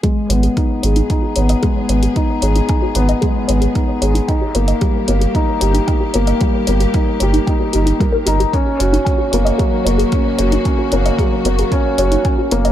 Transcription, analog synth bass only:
X:1
M:4/4
L:1/8
Q:1/4=113
K:G#m
V:1 name="Analog synth bass" clef=bass
z G,,, z G,,, z G,,, z G,,, | z G,,, z G,,, z G,,, z G,,, | z =G,,, z G,,, z G,,, z G,,, | z =G,,, z G,,, z G,,, z G,,, |
z F,,, z F,,, z F,,, z F,,, | z F,,, z F,,, z F,,, z F,,, |]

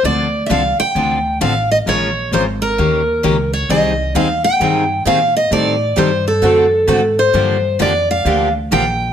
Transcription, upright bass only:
X:1
M:4/4
L:1/8
Q:"Swing" 1/4=132
K:Gm
V:1 name="Upright bass" clef=bass
D,,2 C,, z D,,2 A,,,2 | B,,,2 _A,,,2 E,,2 _D,,2 | C,,2 E,,2 G,,2 B,,2 | A,,2 G,,2 ^F,,2 _A,,2 |
G,,2 F,,2 D,,2 B,,,2 |]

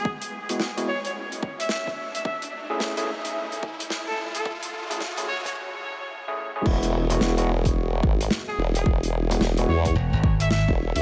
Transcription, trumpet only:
X:1
M:4/4
L:1/16
Q:"Swing 16ths" 1/4=109
K:Emix
V:1 name="Trumpet"
z6 c c z3 e e z2 e | e z12 A z A | z6 c c z8 | z12 z G z G |
z6 c c z3 e e z2 e |]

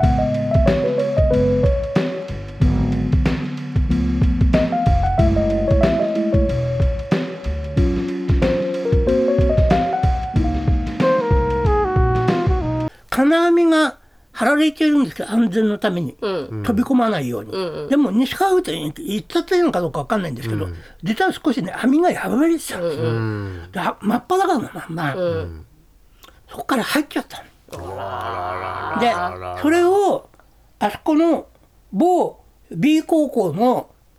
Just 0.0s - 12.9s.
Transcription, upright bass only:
X:1
M:4/4
L:1/16
Q:"Swing 16ths" 1/4=93
K:Db
V:1 name="Upright bass" clef=bass
=A,,,3 z4 z G,,,2 z4 =G,,,2 | A,,,3 z4 z D,,2 z4 F,,,2 | G,,,3 z4 z _F,,,2 z4 =D,,2 | z16 |
D,,2 z4 C,,2 z2 B,,,2 z2 _C,,2 |]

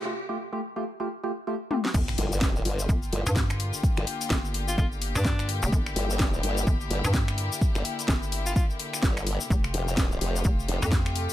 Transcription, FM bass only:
X:1
M:4/4
L:1/16
Q:"Swing 16ths" 1/4=127
K:Gdor
V:1 name="FM bass" clef=bass
z16 | G,,,2 z6 G,,,2 z G,,4 z | z4 G,,,4 G,,,3 G,,4 F,,, | G,,,2 z6 G,,,2 z G,,4 z |
z4 G,,,4 z8 | F,,,2 z6 F,,,2 z F,,4 z |]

